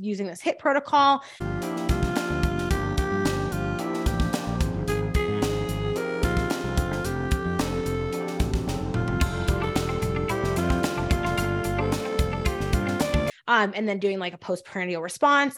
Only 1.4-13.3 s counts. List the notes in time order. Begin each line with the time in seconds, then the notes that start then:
Already playing: G1 F3 A#3 D4 F4 G4
1.61 F3 A#3 D4 E4 G4, closed hi-hat
1.76 snare
1.89 C2 F4, kick, snare, closed hi-hat
2.03 kick, snare
2.16 F3 A#3 D4 F4, snare, closed hi-hat
2.30 D2
2.43 G1, kick, closed hi-hat
2.57 F1, snare
2.70 G1 F3 A#3 D4 G4, kick, closed hi-hat
2.97 G4, kick, closed hi-hat
3.11 G2
3.24 G1 F3 A#3 D4 G4, snare, closed hi-hat
3.52 G1 F4, closed hi-hat
3.79 F3 A#3 D4 E4 G4, closed hi-hat
3.94 snare
4.06 A1 G4, kick, snare, closed hi-hat
4.20 kick, snare
4.33 F3 A#3 D4 G4, snare, closed hi-hat
4.47 A#1
4.60 G#1 F3 B3 D#4 G#4, kick, closed hi-hat
4.66 C4
4.74 G1
4.87 G#1 G#4, closed hi-hat
5.14 G#4, kick, closed hi-hat
5.28 G#2
5.41 G#1 F3 C4 D#4 G#4, snare, closed hi-hat
5.69 G#1, closed hi-hat
5.95 F3 C4 D#4 G4 A#4, closed hi-hat
6.23 A#1 F4, kick, snare, closed hi-hat
6.37 kick, snare
6.49 F3 C4 D#4 G#4, snare, closed hi-hat
6.64 C2
6.77 F1 F3 C4 D4 A4, kick, closed hi-hat
6.91 G1, snare
7.04 F1 G4, closed hi-hat
7.31 kick, closed hi-hat
7.45 F2
7.58 F1 F3 C4 D4 G4 A4, snare, closed hi-hat
7.66 A4
7.85 F1, closed hi-hat
8.13 F3 C4 D4 F#4, closed hi-hat
8.20 G4
8.27 snare
8.40 A1, kick, snare, closed hi-hat
8.54 kick, snare
8.67 F#1 F#3 C4 D#4 G#4, snare
8.74 A4
8.81 F1
8.94 F1 F4, mid tom
9.08 F#1, floor tom
9.21 F1 G3 E4 F4 A4, kick, crash
9.48 F1 G3 E4 F4 G4, muted clean electric guitar stroke, kick, closed hi-hat
9.62 D4 A4
9.75 E1, snare, closed hi-hat, high conga
9.89 C4
10.02 F1, muted clean electric guitar stroke, closed hi-hat, muted conga, low conga
10.16 D4
10.29 G3 E4 F4 G4 C5, closed hi-hat, low conga
10.43 F1 G3 F4 A4 E5, snare
10.56 F2 F4, muted clean electric guitar stroke, snare, closed hi-hat, muted conga
10.70 C4, kick, snare
10.83 snare, closed hi-hat, high conga
10.97 F1 D4, high conga
11.10 G1 G3 A#3 F4 A4, muted clean electric guitar stroke, kick, closed hi-hat, high conga
11.24 F1 F4, snare
11.38 G1 F4, closed hi-hat
11.64 G1, muted clean electric guitar stroke, closed hi-hat
11.78 G3 A#3 D4 F4 A4 C5
11.92 snare, closed hi-hat, high conga
12.05 C4
12.19 F1, muted clean electric guitar stroke, kick, closed hi-hat, muted conga
12.33 D4
12.45 F4 G4, kick, closed hi-hat
12.60 G1, snare
12.73 G2 F4, muted clean electric guitar stroke, kick, closed hi-hat, muted conga, low conga
12.87 C4, snare
13.00 D5, snare, closed hi-hat, high conga
13.13 D2 G3 A#3 D4 F4 A4, kick, high conga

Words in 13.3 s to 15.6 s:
um, and then doing like a postprandial response.